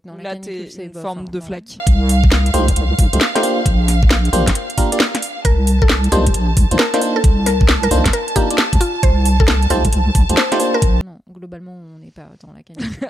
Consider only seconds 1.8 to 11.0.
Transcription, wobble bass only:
1.87 2.50 C2 loud
2.54 2.72 C2 medium
2.76 2.94 C2 medium
2.99 3.09 C2 medium
3.13 3.19 C2 medium
3.66 4.29 A#1 loud
4.33 4.51 A#1 medium
5.45 6.08 C2 loud
6.12 6.30 C2 medium
6.34 6.58 A#1 medium
6.57 6.67 C2 medium
6.71 6.77 C2 medium
7.24 7.87 C2 loud
7.91 8.09 C2 medium
8.73 8.78 D#2 medium
9.03 9.66 C2 loud
9.70 9.88 C2 medium
9.93 10.10 C2 medium
10.15 10.25 C2 medium
10.29 10.35 C2 medium
10.82 11.01 A#1 loud

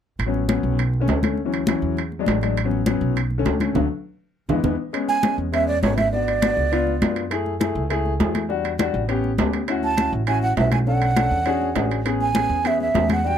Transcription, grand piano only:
0.26 0.42 F#3 medium
0.26 0.42 B3 medium
0.26 0.43 C#4 medium
0.48 0.78 F#3 medium
0.48 0.79 B3 medium
0.48 0.79 C#4 medium
1.00 1.16 D3 medium
1.00 1.16 A3 medium
1.00 1.17 C#4 medium
1.23 1.38 D3 medium
1.23 1.38 A3 medium
1.23 1.38 C#4 medium
1.45 1.61 E3 medium
1.45 1.61 F#3 medium
1.45 1.61 C#4 medium
1.67 1.97 E3 medium
1.67 1.97 F#3 medium
1.67 1.98 C#4 medium
2.19 2.35 F#3 medium
2.19 2.35 G#3 medium
2.19 2.36 D4 medium
2.42 2.57 F#3 medium
2.42 2.57 G#3 medium
2.42 2.57 D4 medium
2.64 2.80 F#3 medium
2.64 2.80 B3 medium
2.64 2.81 C#4 medium
2.86 3.16 F#3 medium
2.86 3.16 B3 medium
2.86 3.17 C#4 medium
3.38 3.54 D3 medium
3.38 3.54 A3 medium
3.38 3.54 C#4 medium
3.60 3.74 D3 medium
3.60 3.74 A3 medium
3.60 3.76 C#4 medium
3.76 3.85 D3 medium
3.76 3.85 F#3 medium
3.76 3.85 A3 medium
4.50 4.59 E3 medium
4.50 4.59 G#3 medium
4.50 4.59 B3 medium
4.64 4.74 E3 medium
4.64 4.74 G#3 medium
4.64 4.74 B3 medium
4.93 5.14 G#3 medium
4.93 5.15 B3 medium
4.93 5.15 C#4 medium
5.23 5.44 G#3 medium
5.23 5.44 B3 medium
5.23 5.45 C#4 medium
5.52 5.74 G#3 medium
5.52 5.74 B3 medium
5.52 5.74 C#4 medium
5.82 6.03 G#3 medium
5.82 6.04 B3 medium
5.82 6.04 C#4 medium
6.12 6.33 B3 medium
6.12 6.34 D4 medium
6.12 6.34 F#4 medium
6.42 6.63 B3 medium
6.42 6.63 D4 medium
6.42 6.63 F#4 medium
6.72 6.93 B3 medium
6.72 6.93 D4 medium
6.72 6.93 F4 medium
7.02 7.22 B3 medium
7.02 7.23 D4 medium
7.02 7.23 F4 medium
7.30 7.52 A3 medium
7.30 7.52 E4 medium
7.30 7.52 G#4 medium
7.60 7.81 A3 medium
7.60 7.81 E4 medium
7.60 7.82 G#4 medium
7.90 8.11 A3 medium
7.90 8.11 E4 medium
7.90 8.12 G#4 loud
8.20 8.41 A3 medium
8.20 8.41 E4 medium
8.20 8.41 G#4 medium
8.49 8.70 G3 medium
8.49 8.70 D4 medium
8.49 8.71 F#4 medium
8.79 9.00 G3 medium
8.79 9.00 D4 medium
8.79 9.01 F#4 medium
9.08 9.29 B3 medium
9.08 9.30 C#4 medium
9.08 9.30 G4 loud
9.38 9.59 B3 medium
9.38 9.60 C#4 medium
9.38 9.60 G4 medium
9.68 9.89 C#4 medium
9.68 9.89 E4 medium
9.68 9.90 F#4 medium
9.98 10.19 C#4 medium
9.98 10.19 E4 medium
9.98 10.19 F#4 medium
10.27 10.48 C#4 medium
10.27 10.48 E4 medium
10.27 10.49 F#4 medium
10.57 10.78 C#4 medium
10.57 10.78 E4 medium
10.57 10.78 F#4 medium
10.87 11.08 C#4 medium
10.87 11.08 D4 medium
10.87 11.08 A4 medium
11.16 11.37 C#4 medium
11.16 11.37 D4 medium
11.16 11.38 A4 medium
11.46 11.67 C#4 medium
11.46 11.67 D4 medium
11.46 11.67 F#4 medium
11.46 11.68 G#4 loud
11.75 11.96 C#4 medium
11.75 11.97 D4 medium
11.75 11.97 F#4 medium
11.75 11.97 G#4 medium
12.05 12.26 B3 medium
12.05 12.26 C#4 medium
12.05 12.27 G#4 medium
12.35 12.56 B3 medium
12.35 12.56 C#4 medium
12.35 12.57 G#4 medium
12.64 12.86 B3 medium
12.64 12.86 C#4 medium
12.64 12.86 G#4 medium
12.94 13.15 B3 medium
12.94 13.15 C#4 medium
12.94 13.16 G#4 medium
13.24 13.38 G3 medium
13.24 13.38 D4 medium
13.24 13.38 F#4 medium

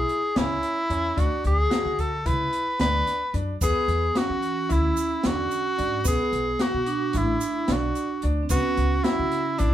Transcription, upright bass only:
0.36 0.57 C#2 medium
0.90 1.10 E2 medium
1.18 1.28 D2 medium
1.45 1.65 D2 medium
1.85 2.28 D3 medium
2.26 2.47 C#2 medium
2.80 3.01 D2 medium
3.34 3.54 F#2 medium
3.61 3.72 E2 medium
3.88 4.09 E2 medium
4.29 4.72 E3 medium
4.70 4.91 D2 medium
5.25 5.45 E2 medium
5.79 5.99 G#2 medium
6.05 6.16 B1 medium
6.32 6.53 B1 medium
6.74 7.16 B2 medium
7.14 7.35 A1 medium
7.68 7.89 B1 medium
8.23 8.44 D2 medium
8.50 8.60 C#2 medium
8.77 8.98 C#2 medium
9.19 9.61 C#3 medium
9.60 9.73 B1 medium

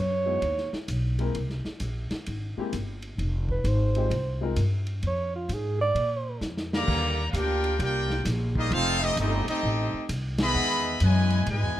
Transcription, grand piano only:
0.26 0.41 G#3 medium
0.26 0.41 B3 medium
0.26 0.41 D#4 medium
0.26 0.41 E4 medium
0.26 0.41 F#4 medium
1.19 1.33 G#3 medium
1.19 1.33 A#3 medium
1.19 1.33 C4 medium
1.19 1.34 E4 medium
1.19 1.34 A#4 medium
2.58 2.72 G#3 medium
2.58 2.72 A#3 medium
2.58 2.72 C4 medium
2.58 2.72 E4 medium
2.58 2.73 G4 medium
3.96 4.10 G#3 medium
3.96 4.10 C4 medium
3.96 4.10 D#4 medium
3.96 4.11 F4 medium
3.96 4.11 G4 medium
4.41 4.56 G#3 medium
4.41 4.56 C4 medium
4.41 4.56 D#4 medium
4.41 4.56 F4 medium
4.41 4.57 A#4 medium

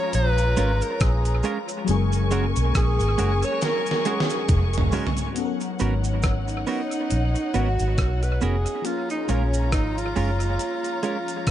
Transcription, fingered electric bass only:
0.15 0.54 A#1 loud
0.58 0.80 G#1 medium
1.01 1.41 A#1 loud
1.89 2.53 F#1 loud
2.57 2.74 B1 medium
2.76 2.98 A#1 medium
3.01 3.17 G#1 medium
3.20 3.41 F#1 loud
4.50 4.89 F1 medium
5.81 6.64 G#1 medium
7.12 7.34 A#1 medium
7.55 7.77 G#1 medium
7.80 7.97 G#1 medium
7.99 8.38 B1 medium
8.43 8.64 F1 medium
9.29 9.73 A#1 medium
9.73 10.12 G#1 medium
10.17 10.56 F#1 medium

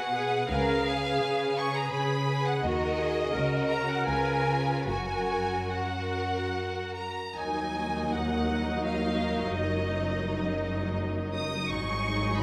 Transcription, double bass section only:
0.50 1.11 C#2 soft
2.63 3.30 D#2 soft
3.35 4.04 C#2 soft
4.07 4.84 C#2 soft
4.88 5.67 F#1 soft
7.35 9.51 D#2 soft
9.55 11.70 F#1 soft
11.70 12.42 G#1 soft

